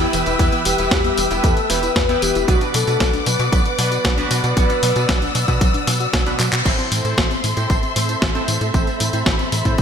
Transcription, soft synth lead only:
Already playing: E4
0.39 E4
0.66 G4
1.44 A4
1.70 B4
2.22 G4
2.49 F#4
2.75 A4
3.27 B4

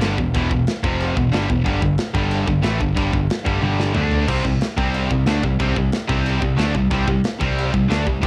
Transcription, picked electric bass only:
0.02 G1
0.18 E1
0.35 E1
0.51 E1
0.83 F1
1.17 E1
1.33 G1
1.50 E1
1.66 G1
1.82 G1
2.14 G1
2.48 G1
2.63 A1
2.81 G1
2.97 G1
3.13 G1
3.46 G1
3.62 G1
3.95 D2
4.28 C2
4.45 C2
4.78 C2
5.11 C2
5.26 D2
5.44 C2
5.60 C2
5.76 C2
6.09 C2
6.42 C2
6.59 D2
6.75 C2
6.91 C2
7.07 C2
7.41 C2
7.74 C2
7.90 D2
8.06 C2
8.23 C2

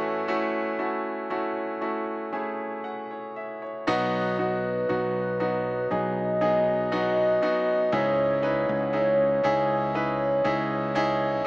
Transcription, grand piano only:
Already playing: A2 E3 A3 C#4 E4 F#4
0.28 A3 C#4 E4 F#4
0.79 A3 C#4 E4 F#4
1.30 A3 C#4 E4 F#4
1.81 A3 C#4 E4 F#4
2.33 A3 C#4 E4 G#4 G#5
2.84 F#5
3.11 C#5
3.36 E5
3.62 C#5
3.87 F#3 B3 D#4 F#4
4.38 F#3 B3 D#4 F#4
4.89 F#3 B3 D#4 F#4
5.40 F#3 B3 D#4 F#4
5.91 F#3 B3 D#4 G#4
6.41 F#3 B3 D#4 G#4
6.92 F#3 B3 D#4 F#4
7.42 F#3 B3 D#4 F#4
7.92 G#2 C#4 D#4 E4 G#4
8.42 C#4 D#4 E4 B4
8.93 C#4 D#4 E4 G#4
9.44 C#4 D#4 E4 G#4
9.94 C#4 D#4 E4 B4
10.44 C#4 D#4 E4 G#4
10.95 C#4 D#4 E4 G#4

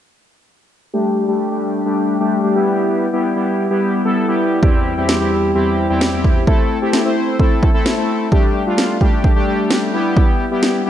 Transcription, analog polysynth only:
0.93 G3 A3 D4 G4
1.28 G3 A3 D4 G4
1.51 G3 A3 D4 G4
1.86 G3 A3 D4 G4
2.20 G3 A3 D4 G4
2.43 G3 A3 D4 G4
2.55 G3 B3 E4 G4
3.13 G3 B3 E4 G4
3.36 G3 B3 E4 G4
3.71 G3 B3 E4 G4
4.05 G3 B3 E4 A4
4.28 G3 B3 E4 G4
4.63 E2 G3 C4 E4 G4
4.98 E2 G3 C4 E4 G4
5.21 E2 G3 C4 E4 G4
5.55 E2 G3 C4 E4 G4
5.90 E2 G3 C4 E4 G4
6.13 E2 G3 C4 E4 G4
6.47 A3 C4 E4 A4
6.82 A3 C4 E4 G4
7.05 A3 C4 E4 C5
7.39 A3 C4 E4 A4
7.74 A3 C4 E4 A4
7.97 A3 C4 E4 A4
8.32 G3 A3 D4 G4
8.66 G3 A3 D4 F4
9.01 G3 A3 D4 G4
9.36 G3 A3 D4 G4
9.47 G3 A3 D4 G4
9.93 G3 B3 E4 G4
10.51 G3 B3 E4 G4
10.86 G3 B3 E4 G4

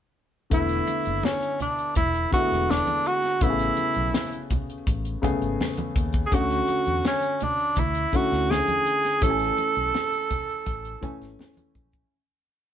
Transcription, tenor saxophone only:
0.54 E4
1.25 C#4
1.62 D4
1.97 E4
2.33 F#4
2.70 D4
3.07 F#4
3.43 E4
6.26 G#4
6.35 F#4
7.07 C#4
7.44 D4
7.79 E4
8.16 F#4
8.51 G#4
9.23 A4

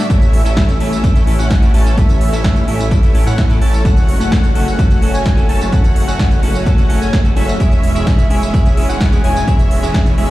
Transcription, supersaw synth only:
0.10 A3 C#4 E4 C#5
0.45 A3 C#4 E4 C#5 E5
0.80 A3 C#4 E4 C#5 E5
1.15 A3 C#4 E4 C#5 E5
1.39 A3 C#4 E4 C#5 F#5
1.74 A3 C#4 E4 C#5 A5
1.97 A3 C#4 E4 C#5 E5
2.33 A3 C#4 E4 C#5 E5
2.68 A3 C#4 E4 C#5 E5
3.03 A3 C#4 E4 C#5 E5
3.26 A3 C#4 E4 C#5 F#5
3.62 A3 C#4 E4 C#5 A5
3.85 A3 C#4 F#4 C#5 F#5
4.20 A3 C#4 F#4 C#5 F#5
4.55 A3 C#4 F#4 C#5 F#5
4.90 A3 C#4 F#4 C#5 F#5
5.14 A3 C#4 F#4 C#5 G#5
5.49 A3 C#4 F#4 C#5 A5
5.72 A3 C#4 F#4 F#5
6.08 A3 C#4 F#4 C#5 F#5
6.43 A3 C#4 F#4 C#5 F#5
6.78 A3 C#4 F#4 C#5 F#5
7.01 A3 C#4 F#4 C#5 G#5
7.36 A3 C#4 F#4 C#5 E5
7.60 G#3 C#4 E4 C#5 E5
7.95 G#3 C#4 E4 C#5 E5
8.30 G#3 C#4 E4 C#5 E5
8.65 G#3 C#4 E4 C#5 E5
8.89 G#3 C#4 E4 C#5 F#5
9.24 G#3 C#4 E4 C#5 G#5
9.47 G#3 C#4 E4 C#5 E5
9.83 G#3 C#4 E4 C#5 E5
10.18 G#3 C#4 E4 C#5 E5

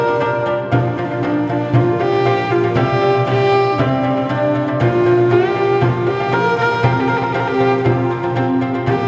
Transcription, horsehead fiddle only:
Already playing: A#4
0.72 D4
0.80 F4
0.87 D4
0.96 F4
1.05 D4
1.13 F4
1.22 D4
1.49 D4
1.75 F4
2.01 G4
2.52 F4
2.76 G4
3.28 G4
3.80 C4
4.30 D4
4.80 F4
5.32 G4
5.83 F4
6.08 G4
6.33 A#4
6.59 A#4
6.84 G4
6.92 A#4
7.00 G4
7.08 A#4
7.17 G4
7.23 A#4
7.32 G4
7.40 A#4
7.48 G4
7.78 G4
7.85 F4
8.88 G4

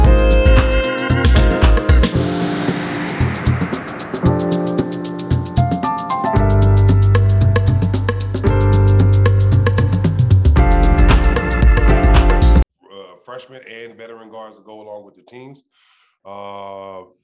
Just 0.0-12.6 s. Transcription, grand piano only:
Already playing: G#3 D#4 F4 A#4 C5
0.03 G#3 D#4 F4 A#4 C5
1.35 G#3 D#4 F4 A#4 C5
2.12 F3 D4 G4
2.17 A4 E5
2.25 F5
4.23 F3 D4 G4
4.28 A4 D5
5.57 F5
5.84 A5 D6
6.10 G5 C6
6.25 E5 A5
6.33 G3 D4 A4
6.38 A#4 E5
8.44 G3 D4 A4
8.48 A#4 C5
10.56 F3 D4 G4 A4 F5
11.87 F3 D4 G4 A4 E5
11.97 F5

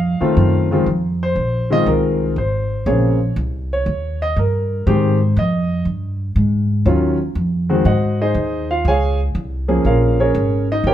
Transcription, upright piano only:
Already playing: F5
0.21 D#3 A3 C4 F4
0.71 D#3 G#3 C4 F4
1.23 C5
1.70 D#3 G#3 C4 F4 D#5
1.88 A#4
2.38 C5
2.86 C#3 A#3 C4 G#4 C#5
3.73 C#5
4.22 D#5
4.39 A#4
4.87 D#3 G#3 C4 G4 C5
5.39 D#5
6.85 D#3 F#3 C#4 F4
7.70 D#3 G#3 C4 F#4
7.86 F#4 C5 D#5 F#5
8.21 D#4 G#4 C5 D#5
8.71 F4 F5
8.88 G#4 C#5 F5 G#5
9.68 F3 A#3 C#4 G#4
9.86 F4 A#4 C#5 F5
10.20 C#4 G#4 A#4 C#5
10.72 D#4 D#5
10.87 G4 A#4 C#5 G5

